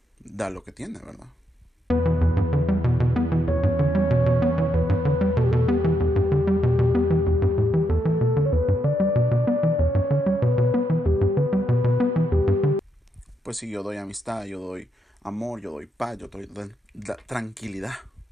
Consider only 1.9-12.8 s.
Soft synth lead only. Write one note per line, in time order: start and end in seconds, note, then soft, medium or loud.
1.90 3.12 B4 medium
3.48 4.76 C#5 loud
4.74 5.39 B4 loud
5.37 5.45 A4 medium
5.44 5.52 G4 medium
5.51 5.70 A4 medium
5.68 7.89 G4 medium
7.89 8.47 A4 medium
8.45 8.54 C#5 medium
8.52 8.86 B4 loud
8.84 9.80 D5 loud
9.79 10.44 C#5 loud
10.42 11.07 B4 loud
11.06 11.38 G4 loud
11.37 12.33 B4 loud
12.32 12.79 G4 loud